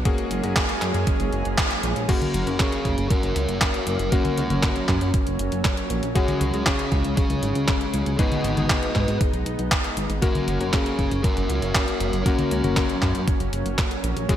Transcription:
0.05 F#3 G#3 A#3 C#4 F#4 G#4, kick, closed hi-hat
0.18 closed hi-hat
0.31 F#1, closed hi-hat
0.44 F#1 A#3 C#4 F#4 G#4, closed hi-hat
0.56 kick, clap, closed hi-hat
0.69 closed hi-hat
0.82 F#2, clap, closed hi-hat
0.94 F#2, closed hi-hat
1.07 kick, closed hi-hat
1.20 F#1, closed hi-hat
1.33 F#1, closed hi-hat
1.45 F#1, closed hi-hat
1.58 kick, clap, closed hi-hat
1.71 closed hi-hat
1.83 A#1, closed hi-hat
1.96 A#1, closed hi-hat
2.09 F#3 A#3 C#4 F#4 A#4, kick, closed hi-hat, crash
2.22 closed hi-hat, high conga
2.34 F#1, closed hi-hat
2.47 F#1 A#3 C#4 F#4 A#4, closed hi-hat
2.60 C#4 G#4, kick, clap, closed hi-hat
2.72 closed hi-hat
2.85 F#1, kick, closed hi-hat
2.98 F#1, closed hi-hat
3.10 F#4 A#4, kick, closed hi-hat
3.23 F#1, closed hi-hat
3.36 C#2, closed hi-hat
3.49 F#1, closed hi-hat
3.61 kick, clap, closed hi-hat
3.74 closed hi-hat
3.87 F#1, closed hi-hat
3.99 F#1, closed hi-hat
4.12 A#3 C#4 F#4 A#4, kick, closed hi-hat
4.25 closed hi-hat, high conga
4.38 C#2, closed hi-hat
4.50 F#1 A#3 C#4 F#4 A#4, closed hi-hat, high conga
4.63 kick, clap, closed hi-hat
4.76 closed hi-hat
4.88 F#2, kick, clap, closed hi-hat
5.01 F#2, closed hi-hat
5.14 kick, closed hi-hat
5.27 F#1, closed hi-hat
5.39 F#1, closed hi-hat
5.52 F#1, closed hi-hat
5.65 kick, clap, closed hi-hat
5.77 closed hi-hat
5.90 A#1, closed hi-hat
6.03 A#1, closed hi-hat
6.15 C#3 G#3 C#4 F#4 G#4, kick, closed hi-hat
6.28 closed hi-hat, high conga
6.41 C#2, closed hi-hat
6.54 C#2 C#3 G#3 C#4 F#4 G#4, closed hi-hat
6.66 C#4 G#4, kick, clap, closed hi-hat
6.79 closed hi-hat
6.92 C#2, kick, closed hi-hat
7.04 C#2, closed hi-hat
7.17 C#4 G#4, kick, closed hi-hat
7.30 C#2, closed hi-hat
7.43 G#1, closed hi-hat
7.55 C#2, closed hi-hat
7.68 kick, clap, closed hi-hat
7.81 closed hi-hat
7.94 C#2, closed hi-hat
8.06 C#2, closed hi-hat
8.19 G#2 G#3 B3 D#4 G#4 B4 D#5, kick, closed hi-hat
8.32 closed hi-hat, high conga
8.44 G#1, closed hi-hat
8.57 G#1 G#2 G#3 B3 D#4 G#4, closed hi-hat, high conga
8.70 kick, clap, closed hi-hat
8.83 closed hi-hat
8.95 G#2, kick, clap, closed hi-hat
9.08 G#2, closed hi-hat
9.21 kick, closed hi-hat
9.33 B1, closed hi-hat
9.46 B1, closed hi-hat
9.59 B1, closed hi-hat
9.72 kick, clap, closed hi-hat
9.84 closed hi-hat
9.97 G#1, closed hi-hat
10.10 G#1, closed hi-hat
10.22 F#3 A#3 C#4 F#4 A#4, kick, closed hi-hat
10.35 closed hi-hat, high conga
10.48 F#1, closed hi-hat
10.61 F#1 A#3 C#4 F#4 A#4, closed hi-hat
10.73 C#4 G#4, kick, clap, closed hi-hat
10.86 closed hi-hat
10.99 F#1, kick, closed hi-hat
11.11 F#1, closed hi-hat
11.24 F#4 A#4, kick, closed hi-hat
11.37 F#1, closed hi-hat
11.50 C#2, closed hi-hat
11.62 F#1, closed hi-hat
11.75 kick, clap, closed hi-hat
11.88 closed hi-hat
12.00 F#1, closed hi-hat
12.13 F#1, closed hi-hat
12.26 A#3 C#4 F#4 A#4, kick, closed hi-hat
12.39 closed hi-hat, high conga
12.51 C#2, closed hi-hat
12.64 F#1 A#3 C#4 F#4 A#4, closed hi-hat, high conga
12.77 kick, clap, closed hi-hat
12.90 closed hi-hat
13.02 F#2, kick, clap, closed hi-hat
13.15 F#2, closed hi-hat
13.28 kick, closed hi-hat
13.40 F#1, closed hi-hat
13.53 F#1, closed hi-hat
13.66 F#1, closed hi-hat
13.78 kick, clap, closed hi-hat
13.91 closed hi-hat
14.04 A#1, closed hi-hat
14.16 A#1, closed hi-hat
14.29 C#3 G#3 C#4 F#4 G#4, kick, closed hi-hat

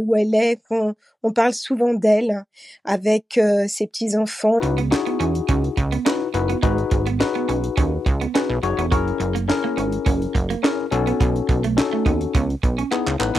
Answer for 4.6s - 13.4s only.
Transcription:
Already playing: D#4 E4 F#4 B4
4.62 C#2, muted clean electric guitar stroke, closed hi-hat
4.78 B3, closed hi-hat
4.91 D#4 E4 F#4 G#4, muted clean electric guitar stroke, snare, clap
5.06 B3, closed hi-hat
5.20 E2 C#4, closed hi-hat
5.35 closed hi-hat
5.48 C#2 C#4, kick, closed hi-hat
5.64 closed hi-hat
5.77 C#2, muted clean electric guitar stroke, kick, closed hi-hat
5.92 B3, closed hi-hat
6.05 C#4 D#4 E4 F#4 B4, snare, clap
6.34 F#1 D#4 E4 F#4 B4, muted clean electric guitar stroke, closed hi-hat
6.49 B3, closed hi-hat
6.62 G#1 G#3 D#4 F#4 G#4 B4, kick, closed hi-hat
6.78 closed hi-hat
6.91 G#1, muted clean electric guitar stroke, kick, closed hi-hat
7.06 B3, closed hi-hat
7.20 D#4 F#4 G#4 B4, muted clean electric guitar stroke, snare, clap
7.35 B3, closed hi-hat
7.49 B1 C#4, closed hi-hat
7.64 closed hi-hat
7.77 D#2 C#4, kick, closed hi-hat
8.06 C#2, muted clean electric guitar stroke, kick, closed hi-hat
8.21 B3, closed hi-hat
8.34 C#4 D#4 F#4 G#4 B4, snare, clap
8.50 B1
8.63 F#1 D#4 F#4 G#4 C#5, muted clean electric guitar stroke, closed hi-hat
8.78 E1 B3, closed hi-hat
8.91 F#1 C#4 E4 F#4 G#4 A#4, kick, closed hi-hat
9.08 closed hi-hat
9.20 F#1, muted clean electric guitar stroke, closed hi-hat
9.35 A#3, closed hi-hat
9.48 C#4 E4 G#4 A#4, muted clean electric guitar stroke, snare, clap
9.64 A#3
9.77 G#1 C#4, closed hi-hat
9.92 closed hi-hat
10.06 F#1 C#4, kick, closed hi-hat
10.22 closed hi-hat
10.35 F#1, muted clean electric guitar stroke, kick, closed hi-hat
10.50 A#3, closed hi-hat
10.63 C#4 E4 G#4 A#4, snare, clap
10.91 B1 C#4 D#4 F#4 A4, muted clean electric guitar stroke, closed hi-hat
11.07 B3, closed hi-hat
11.20 B1 B3, kick, closed hi-hat
11.36 closed hi-hat
11.49 B1, muted clean electric guitar stroke, kick, closed hi-hat
11.64 A3, closed hi-hat
11.77 C#4 D#4 F#4 A4, muted clean electric guitar stroke, snare, clap
11.93 A3
12.06 D#2 B3, kick, closed hi-hat
12.21 closed hi-hat
12.35 C#2 B3, kick, closed hi-hat
12.50 closed hi-hat
12.63 B1, muted clean electric guitar stroke, kick, closed hi-hat
12.78 C#4, closed hi-hat
12.91 B3 D#4 E4 G#4, clap
13.07 C#2, clap
13.19 A1 B3 D#4 E4 B4, muted clean electric guitar stroke, clap
13.35 B1 B3

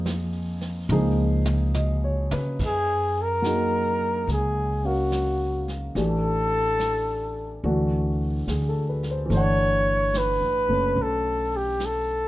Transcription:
Already playing: F2 F3 A#3 D#4 G#4
0.06 snare, hi-hat pedal
0.61 snare
0.89 C#2 F3 A#3 D#4 G#4, mid tom
1.46 mid tom
1.74 D#5, hi-hat pedal, mid tom
2.04 C#5
2.31 C#3 B4, mid tom
2.59 F#2, brush sweep, kick, snare, ride
2.65 G#4
3.22 A#4
3.42 F#3 A#3 D#4, snare, hi-hat pedal
3.47 G#4
4.27 C#2, brush sweep, snare
4.32 G#4
4.84 C#4 F#4 A#4 F5
5.12 snare, hi-hat pedal
5.68 snare
5.95 A1 E3 A3 D4 G4 A4, brush sweep, snare
6.80 snare, hi-hat pedal
7.64 D2 E3 A3 D4 F#4, brush sweep
8.47 D2 G#4, snare, hi-hat pedal
8.69 A4
8.89 B4
9.03 snare
9.11 C5
9.26 E3
9.30 G1 A3 D4 C#5, brush sweep, snare
9.37 F#5
10.14 B4, snare, hi-hat pedal
10.41 A1
10.69 F#1 A3 C#4
10.96 B1, brush sweep
11.02 A4
11.56 G4
11.80 snare, hi-hat pedal
11.85 A4

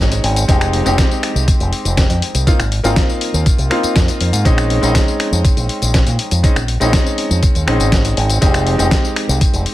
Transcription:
Already playing: G#1 G#3 C4 C#4 D#4
0.12 closed hi-hat, tambourine
0.23 G#1, open hi-hat
0.36 closed hi-hat, tambourine
0.48 F1 G#3 C4 D#4 G4, kick, closed hi-hat, tambourine
0.61 finger snap, closed hi-hat, tambourine
0.73 open hi-hat
0.85 F1 G#3 C4 D#4 G4, closed hi-hat, tambourine
0.98 kick, snare, closed hi-hat, tambourine
1.11 tambourine
1.23 finger snap, open hi-hat
1.35 C2, tambourine
1.48 muted fingered electric bass stroke, kick, closed hi-hat, tambourine
1.60 F1, closed hi-hat, tambourine
1.73 open hi-hat
1.85 F1, closed hi-hat, tambourine
1.97 kick, snare, closed hi-hat, tambourine
2.10 F2, closed hi-hat, tambourine
2.22 open hi-hat
2.34 C2, closed hi-hat, tambourine
2.47 A#3 C4 D#4 F4, kick, closed hi-hat, tambourine
2.59 G#1, finger snap, closed hi-hat, tambourine
2.72 open hi-hat
2.83 G#1 A#3 C4 D#4 F4, closed hi-hat, tambourine
2.96 kick, snare, closed hi-hat, tambourine
3.10 tambourine
3.21 open hi-hat
3.34 D#2, tambourine
3.46 kick, closed hi-hat, tambourine
3.58 C2, closed hi-hat, tambourine
3.70 A#3 C4 D#4 F4, finger snap, open hi-hat
3.83 muted fingered electric bass stroke, closed hi-hat, tambourine
3.96 F2, kick, snare, closed hi-hat, tambourine
4.08 closed hi-hat, tambourine
4.20 F2, open hi-hat
4.33 G#2, closed hi-hat, tambourine
4.45 A#1 G#3 C4 C#4 D#4, kick, closed hi-hat, tambourine
4.58 finger snap, closed hi-hat, tambourine
4.70 open hi-hat
4.81 A#1 G#3 C4 C#4 D#4, closed hi-hat, tambourine
4.95 kick, snare, closed hi-hat, tambourine
5.08 tambourine
5.20 finger snap, open hi-hat
5.32 F2, tambourine
5.45 muted fingered electric bass stroke, kick, closed hi-hat, tambourine
5.57 A#1, closed hi-hat, tambourine
5.69 open hi-hat
5.82 A#1, closed hi-hat, tambourine
5.94 kick, snare, closed hi-hat, tambourine
6.06 A#2, closed hi-hat, tambourine
6.19 open hi-hat
6.31 F2, closed hi-hat, tambourine
6.43 G#3 C4 C#4 D#4, kick, closed hi-hat, tambourine
6.56 A#1, finger snap, closed hi-hat, tambourine
6.68 open hi-hat
6.80 A#1 G#3 C4 C#4 D#4, closed hi-hat, tambourine
6.93 kick, snare, closed hi-hat, tambourine
7.06 tambourine
7.18 open hi-hat
7.30 F2, tambourine
7.43 kick, closed hi-hat, tambourine
7.55 D#2, closed hi-hat, tambourine
7.67 A#1 G#3 C4 C#4 D#4, finger snap, open hi-hat
7.80 G#1, closed hi-hat, tambourine
7.92 kick, snare, closed hi-hat, tambourine
8.05 closed hi-hat, tambourine
8.17 G#1, open hi-hat
8.30 closed hi-hat, tambourine
8.41 F1 G#3 C4 D#4 G4, kick, closed hi-hat, tambourine
8.54 finger snap, closed hi-hat, tambourine
8.67 open hi-hat
8.78 F1 G#3 C4 D#4 G4, closed hi-hat, tambourine
8.91 kick, snare, closed hi-hat, tambourine
9.05 tambourine
9.16 finger snap, open hi-hat
9.29 C2, tambourine
9.41 kick, closed hi-hat, tambourine
9.53 F1, closed hi-hat, tambourine
9.66 open hi-hat

